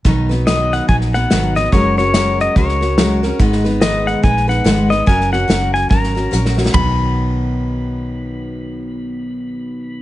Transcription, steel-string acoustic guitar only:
X:1
M:4/4
L:1/8
Q:"Swing" 1/4=144
K:B
V:1 name="Steel-string acoustic guitar"
[B,,D,F,B,DB] [F,B,DB] [B,,D,F,B,DB]2 [F,B,DB] [F,B,DB] [B,,D,F,B,DB] [F,B,DB] | [F,G,CFA] [CFA] [F,G,CFA]2 [G,CFA] [CFA] [F,G,CFA] [CFA] | [G,,D,G,B,DB] [G,B,DB] [G,,D,G,B,DB]2 [G,B,DB] [G,B,DB] [G,,D,G,B,DB] [G,B,DB] | [F,CFA] [CFA] [F,CFA]2 [F,CFA] [CFA] [F,CFA] [CFA] |
[B,,D,F,B,DB]8- | [B,,D,F,B,DB]8 |]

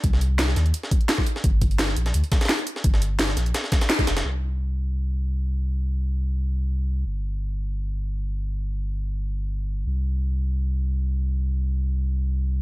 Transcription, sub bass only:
X:1
M:4/4
L:1/8
Q:1/4=171
K:Gm
V:1 name="Sub bass" clef=bass
C,,3 E,, z4 | G,,,3 B,,, D,, z3 | G,,,3 B,,, z3 F,,, | C,,8- |
C,,8 | G,,,8- | G,,,8 | C,,8- |
C,,8 |]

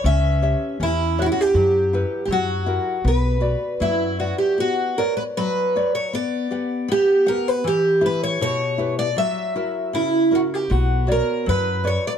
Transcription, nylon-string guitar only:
X:1
M:2/4
L:1/8
Q:1/4=79
K:Bm
V:1 name="Nylon-string guitar"
C [Gce] C [Gce] | F, [EBf] F, [EF^A] | B, [FBd] F, [FBd] | B, [Bcd] F, [Bcd] |
B, [GBf] B, [GBf] | E, [EGB] B,, [EGB] | F, [EF^A] C, [EFA] | B, [Fcd] F, [Bcd] |]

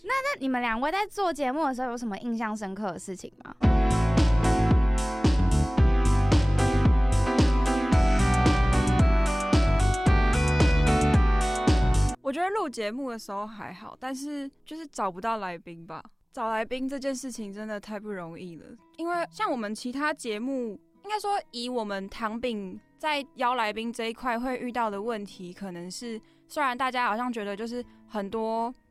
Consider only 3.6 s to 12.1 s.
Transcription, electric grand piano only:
X:1
M:4/4
L:1/16
Q:"Swing 16ths" 1/4=112
K:G
V:1 name="Electric grand piano"
[A,CEF]6 [A,CEF]8- [A,CEF]2 | [B,CEG]6 [B,CEG]4- [B,CEG] [B,CEG]3 [B,CEG]2 | [G,B,Df]6 [G,B,DF]8 z2 | [A,B,DF]6 [A,B,DF]8- [A,B,DF]2 |]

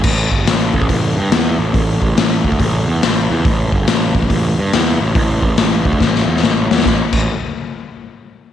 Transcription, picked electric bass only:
X:1
M:4/4
L:1/8
Q:"Swing" 1/4=141
K:C
V:1 name="Picked electric bass" clef=bass
A,,, G,,, A,,, A,,, A,,, G,, E,, A,,, | A,,, A,,, A,,, D,, A,,, E,, A,,, E,, | A,,, G,,, A,,, A,,, A,,, G,, E,, A,,, | A,,, A,,, A,,, D,, A,,, E,, A,,, E,, |
A,,, A,,, z6 |]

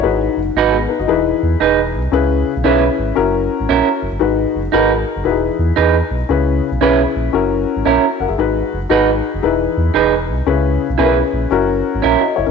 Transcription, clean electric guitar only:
X:1
M:4/4
L:1/8
Q:"Swing" 1/4=115
K:G#m
V:1 name="Clean electric guitar"
z2 [DFB] z3 [DGB] z | z2 [CEB] z3 [CEA] z | z2 [DFB] z3 [DGB] z | z2 [CEB] z3 [CEA] z |
z2 [DFB] z3 [DGB] z | z2 [EGB] z3 [CEA] z |]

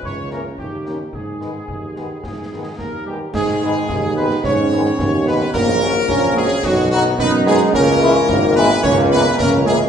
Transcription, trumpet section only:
X:1
M:2/4
L:1/8
Q:1/4=109
K:G#m
V:1 name="Trumpet section"
c A =G G | G4- | G2 A =G | G3 B |
c3 B | A3 G | F F B G | A3 B |
c B A G |]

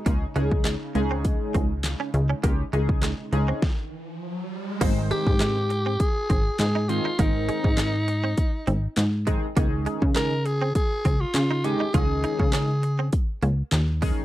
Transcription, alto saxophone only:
X:1
M:4/4
L:1/16
Q:1/4=101
K:Ab
V:1 name="Alto saxophone"
z16 | z16 | z2 G6 A4 A2 F2 | E12 z4 |
z4 B2 A2 A3 F3 G2 | A4 A4 z8 |]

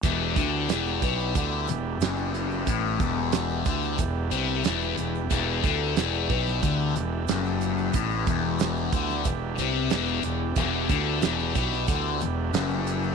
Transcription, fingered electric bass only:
X:1
M:4/4
L:1/8
Q:1/4=91
K:Em
V:1 name="Fingered electric bass" clef=bass
E,,, D,, E,,, B,,, D,, E,,, F,,,2 | A,,, E,,,2 D,, E,,, C,, E,,, E,,, | E,,, D,, E,,, B,,, D,, E,,, F,,,2 | A,,, E,,,2 D,, E,,, C,, E,,, E,,, |
E,,, D,, E,,, B,,, D,, E,,, F,,,2 |]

